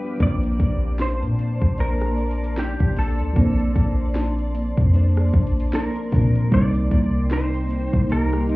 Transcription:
Already playing: G2 F3 G3 B3 D4 G4 B4 D5 F5 G5 D6
0.05 G4
0.17 A#1 F3 A#3 D5 A5 C6, kick, closed hi-hat
0.21 C4 D4 C5 D5
0.43 closed hi-hat
0.60 A#1 D4, kick, closed hi-hat
0.99 C5 C6, snare, closed hi-hat
1.22 A#2, closed hi-hat
1.39 closed hi-hat
1.62 A#1, kick, closed hi-hat
1.78 D4 A#4 C5, closed hi-hat
2.01 cross-stick, closed hi-hat
2.18 closed hi-hat
2.31 closed hi-hat
2.44 closed hi-hat
2.57 G4, snare
2.80 A#1, kick, closed hi-hat
2.96 D4 A4, open hi-hat
3.20 D2, closed hi-hat
3.33 A#1 F3 A#3 C4 A5, kick, closed hi-hat
3.39 D4 C5
3.59 closed hi-hat
3.75 A#1 D4, kick, closed hi-hat
4.15 snare, closed hi-hat
4.39 closed hi-hat
4.55 closed hi-hat
4.77 F2, kick, closed hi-hat
4.94 D4 A4 C5, closed hi-hat
5.17 cross-stick, closed hi-hat
5.34 A#1, kick, closed hi-hat
5.47 closed hi-hat
5.60 closed hi-hat
5.73 A#4, snare
5.96 closed hi-hat
6.11 A#2 F3 A#3 C4 D4 A#4, kick, open hi-hat
6.35 closed hi-hat
6.49 C2 C3 G3 A#3 D#4 G5, kick, closed hi-hat
6.53 C4 D#4 A#4 D5
6.75 closed hi-hat
6.91 C2 A#3, kick, closed hi-hat
7.31 C5, snare, closed hi-hat
7.54 closed hi-hat
7.70 closed hi-hat
7.93 C2, kick, closed hi-hat
8.10 A#3 D#4 G4 A#4, closed hi-hat
8.33 cross-stick, closed hi-hat
8.49 D#4, closed hi-hat

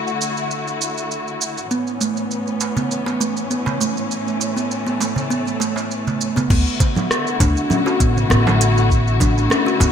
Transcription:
Already playing: D3 A3 E4 F#4
0.07 shaker
0.21 shaker
0.37 shaker
0.51 shaker
0.67 shaker
0.81 shaker
0.98 shaker
1.11 shaker
1.28 shaker
1.41 shaker
1.57 shaker
1.71 A2 E3 B3 C#4, shaker
1.87 shaker
2.01 A3, darbuka tek, shaker
2.17 shaker
2.31 shaker
2.47 shaker
2.61 darbuka tek, shaker
2.77 B3, darbuka dum, shaker
2.91 shaker
3.06 B3, darbuka ka, darbuka tek, shaker
3.20 A3, shaker
3.37 shaker
3.51 B3, shaker
3.66 darbuka ka, darbuka tek, darbuka dum, shaker
3.80 A3, darbuka ka, shaker
3.97 shaker
4.11 A3, shaker
4.28 shaker
4.40 darbuka tek, shaker
4.57 B3, shaker
4.71 shaker
4.87 B3, darbuka ka, shaker
5.00 A3, darbuka tek, shaker
5.16 darbuka dum, shaker
5.30 B3, shaker
5.47 darbuka ka, shaker
5.60 A3, darbuka ka, darbuka tek, shaker
5.76 darbuka tek, shaker
5.91 shaker
6.07 darbuka ka, darbuka dum, shaker
6.21 shaker
6.36 B3, darbuka ka, darbuka tek, darbuka dum, shaker
6.50 D2 D3 A3 B3 E4 F#4, kick, crash, shaker
6.67 shaker
6.80 kick, closed hi-hat, darbuka tek, darbuka dum, shaker
6.96 darbuka ka, low conga, shaker
7.11 cross-stick, shaker
7.27 shaker
7.40 D2 D4, kick, closed hi-hat, darbuka tek, darbuka dum, shaker
7.57 shaker
7.70 C#4, low conga, shaker
7.86 F#4, darbuka ka, darbuka tek, shaker
8.00 A1 B3, kick, closed hi-hat, shaker
8.17 darbuka dum, shaker
8.30 A1 B3, cross-stick, shaker
8.47 darbuka tek, low conga, shaker
8.61 closed hi-hat, shaker
8.78 shaker
8.90 kick, shaker
9.07 shaker
9.20 D4, kick, closed hi-hat, darbuka tek, darbuka dum, low conga, shaker
9.37 darbuka ka, shaker
9.50 C#4, cross-stick, shaker
9.66 F#4, shaker
9.80 D2 B3, closed hi-hat, darbuka tek, shaker

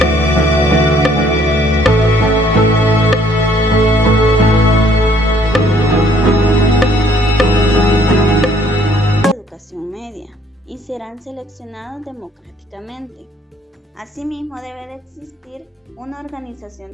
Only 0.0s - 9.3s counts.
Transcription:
Already playing: D2 F#4 E5 D6
0.00 E3 A3 D4 F#4, cross-stick
0.35 E3 A3 D4 F#4
0.70 E3 A3 D4 F#4
1.05 cross-stick
1.15 E3 A3 D4 F#4
1.85 A1 A2 E3 A3 C#4 A4 C#6, cross-stick
2.20 A2 E3 A3 C#4 A4
2.54 A2 E3 A3 C#4 A4
3.13 cross-stick
3.70 A2 E3 A3 C#4 A4
4.04 A2 E3 A3 C#4 A4
4.38 A2 E3 A3 C#4 A4
5.54 G#1 G#2 F#3 B3 E4 G#4 F#5 E6, cross-stick
5.89 G#2 F#3 B3 E4 G#4
6.23 G#2 F#3 B3 E4 G#4
6.82 cross-stick
7.39 G#2 F#3 B3 E4 G#4, cross-stick
7.74 G#2 F#3 B3 E4 G#4
8.08 G#2 F#3 B3 E4 G#4
8.44 cross-stick
9.24 F#3 A3 C#4 G#4 C#5 F#5, kick, snare, closed hi-hat

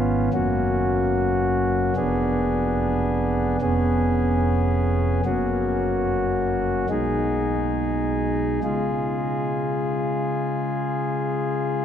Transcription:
Already playing: G#1 G#2 B3 C#4 F4
0.33 F#1 F#2 A#3 C#4 F#4
1.96 F1 F2 B3 D4 G#4
3.61 F1 F2 B3 C#4 G#4
5.25 F#1 F#2 A#3 C#4 F#4
6.89 B1 B2 G#3 D#4 G#4
8.64 C#3 G#3 F4 G#4

